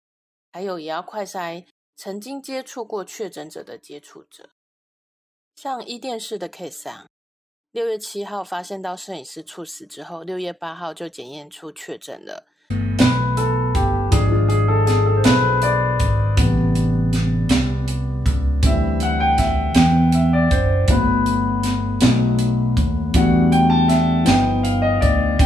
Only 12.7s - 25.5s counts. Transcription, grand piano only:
12.70 14.07 E3 soft
12.70 14.08 A3 soft
12.70 14.08 B3 medium
12.99 13.38 B4 medium
13.37 13.76 A4 medium
13.75 14.13 G4 medium
14.10 16.32 F3 soft
14.10 16.33 G#3 soft
14.10 16.33 D4 medium
14.10 14.25 G#4 medium
14.27 14.50 F4 medium
14.27 14.31 G#4 medium
14.48 14.68 G#4 medium
14.68 14.88 A4 medium
14.86 15.06 G#4 medium
15.06 15.17 A4 medium
15.17 15.24 C5 medium
15.25 15.63 B4 medium
15.63 16.71 D5 medium
16.36 17.45 C3 soft
16.36 17.46 G3 soft
16.36 17.46 B3 medium
18.63 20.84 E3 soft
18.63 20.84 G3 soft
18.63 20.85 C4 medium
18.63 19.03 E5 medium
19.03 19.21 F#5 medium
19.20 19.39 G5 medium
19.39 19.73 E5 medium
19.75 20.14 G5 medium
20.14 20.33 E5 medium
20.33 20.52 D5 medium
20.51 20.90 C5 medium
20.90 21.98 F#3 soft
20.90 21.98 A3 soft
20.90 21.98 B3 medium
20.90 22.73 B4 medium
22.01 23.10 F#3 soft
22.01 23.10 A3 soft
22.01 23.11 D#4 medium
23.15 24.23 G3 medium
23.15 24.23 A3 soft
23.15 24.24 D4 soft
23.15 24.24 F#4 medium
23.15 23.54 F#5 medium
23.52 23.69 G5 medium
23.70 23.75 A5 medium
23.88 24.28 E5 medium
24.25 25.35 F3 soft
24.25 25.35 B3 soft
24.25 25.35 D#4 medium
24.25 24.65 G5 medium
24.63 24.83 F5 medium
24.82 25.02 D#5 medium
25.01 25.40 D5 medium
25.39 25.45 D#3 medium
25.39 25.45 C4 soft
25.39 25.45 D4 medium
25.39 25.45 G5 medium

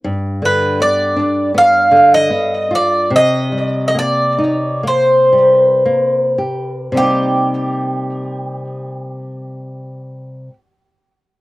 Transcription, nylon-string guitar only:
0.04 3.07 G2 medium
0.42 0.79 D3 soft
0.80 1.16 B3 medium
1.16 1.53 D4 medium
1.54 1.91 B3 medium
1.92 2.30 D3 medium
2.30 2.70 B3 medium
2.71 3.10 F4 medium
3.10 6.91 C3 medium
3.52 3.94 G3 medium
3.95 4.37 A#3 medium
4.38 4.83 D#4 medium
4.83 5.31 A#3 medium
5.33 5.83 G3 medium
5.85 6.38 A#3 medium
6.38 6.94 G4 soft
6.92 10.48 C3 medium
6.92 10.50 G3 soft
6.96 10.52 A#3 soft
6.96 7.01 C4 soft
7.01 10.57 D#4 medium

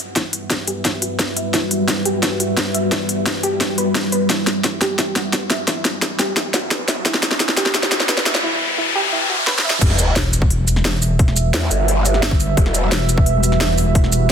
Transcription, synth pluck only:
0.16 0.25 E4 loud
0.50 0.65 E4 medium
0.68 0.73 G4 loud
0.85 0.91 E4 medium
1.02 1.08 F#4 medium
1.19 1.29 B4 medium
1.37 1.46 E5 medium
1.54 1.63 E4 loud
1.88 2.02 E4 medium
2.05 2.11 G4 loud
2.23 2.28 E4 medium
2.40 2.46 F#4 medium
2.57 2.67 B4 medium
2.74 2.84 E5 medium
2.92 3.01 E4 loud
3.26 3.40 E4 medium
3.43 3.49 G4 loud
3.61 3.66 E4 medium
3.78 3.87 B4 loud
3.95 4.05 E4 medium
4.12 4.22 B4 loud
4.30 4.39 E4 loud
4.64 4.78 E4 medium
4.81 4.87 G4 loud
4.98 5.04 E4 medium
5.16 5.22 F#4 medium
5.33 5.43 B4 medium
5.50 5.60 E5 medium
5.68 5.77 E4 loud
6.02 6.16 E4 medium
6.19 6.25 G4 loud
6.37 6.42 E4 medium
6.54 6.60 F#4 medium
6.71 6.81 B4 medium
6.88 6.98 E5 medium
7.06 7.15 E4 loud
7.40 7.54 E4 medium
7.57 7.63 G4 loud
7.74 7.80 E4 medium
7.92 7.97 F#4 medium
8.09 8.18 B4 medium
8.26 8.36 E5 medium
8.43 8.53 E4 loud
8.78 8.92 E4 medium
8.95 9.01 G4 loud
9.13 9.18 E4 medium
9.30 9.35 F#4 medium
9.47 9.56 B4 medium
9.64 9.74 E5 medium

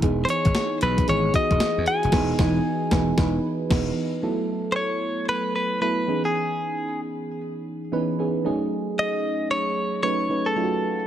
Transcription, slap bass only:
0.03 0.23 E1 loud
0.46 0.53 G#1 medium
0.82 1.03 B1 medium
1.08 1.29 G#1 loud
1.51 1.58 E1 medium
1.78 1.85 E2 medium
2.04 2.11 F1 medium
2.13 2.32 E1 loud
2.39 2.58 E1 loud
2.92 3.11 E1 loud
3.18 3.37 E1 loud
3.71 3.90 E1 loud

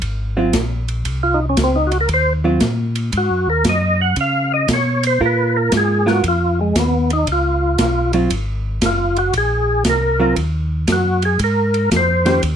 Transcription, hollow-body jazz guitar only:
0.37 0.52 F#3 medium
0.37 0.52 C4 medium
0.37 0.53 F4 medium
2.44 2.60 F#3 medium
2.44 2.60 C4 medium
2.44 2.60 F4 medium
5.21 6.00 F4 medium
5.21 6.00 A#4 medium
6.06 6.22 B3 medium
6.06 6.22 F4 medium
6.06 6.22 A#4 medium
8.14 8.29 F#3 medium
8.14 8.29 C4 medium
8.14 8.29 F4 medium
10.20 10.35 F#3 medium
10.20 10.35 C4 medium
10.20 10.36 F4 medium
12.25 12.41 D#3 medium
12.25 12.41 C#4 medium
12.25 12.41 G4 medium
12.25 12.41 C5 medium

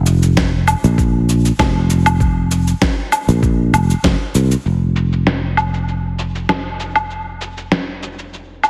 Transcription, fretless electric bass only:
0.00 0.73 F1 medium
0.84 1.50 A#1 loud
1.59 2.72 F1 medium
3.29 3.73 A#1 loud
3.73 3.93 F1 medium
4.04 4.14 F1 loud
4.35 4.54 C2 medium
4.66 8.70 F1 medium

